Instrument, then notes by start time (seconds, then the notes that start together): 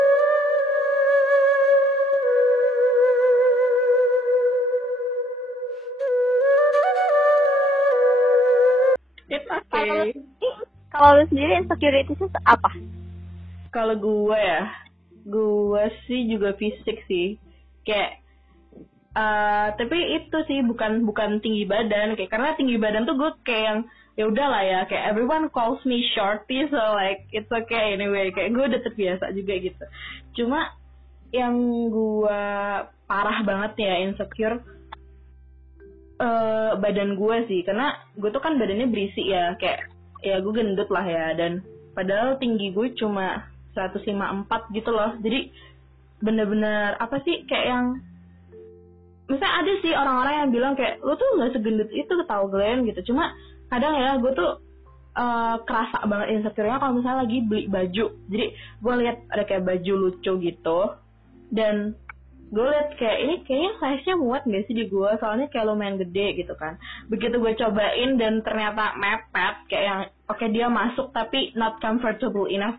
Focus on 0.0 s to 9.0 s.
native american-style wooden flute
Already playing: C#5
0.19 D5
0.59 C#5
2.13 C#5
2.23 B4
6.00 C#5
6.08 B4
6.41 C#5
6.58 D5
6.73 D5
6.83 F#5
6.95 F#5
7.09 D5
7.37 D5
7.45 C#5
7.92 B4
8.78 C5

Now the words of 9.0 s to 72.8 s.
it's Kalau okay kalau lu sendiri insecurity itu apa? kalau gue ya gue sih juga fisik sih. Kayak eh tapi itu sih bukan bukan tinggi badan. Kayak karena tinggi badan tuh gue kayak yang ya udahlah ya kayak everyone calls me shorty so like it's okay anyway. Kayak gue udah terbiasa juga gitu. Cuma yang gue parah banget ya insecure eh badan gue sih. Karena gue tuh kan badannya berisi ya kayak ya gue gendut lah ya. Dan padahal tinggi gue cuma 154 gitu loh. Jadi bener-bener apa sih kayak yang misalnya ada sih orang-orang yang bilang kayak lu tuh nggak segendut itu tau Glenn gitu. Cuma kadang ya gue tuh eh, kerasa banget insecure-nya kalau misalnya lagi beli baju. Jadi gue lihat ada kayak baju lucu gitu dan gue liat kayak ini kayaknya size-nya muat gak sih di gue soalnya kayak lumayan gede gitu kan. Begitu gue cobain dan ternyata mepet kayak yang oke dia masuk tapi not comfortable enough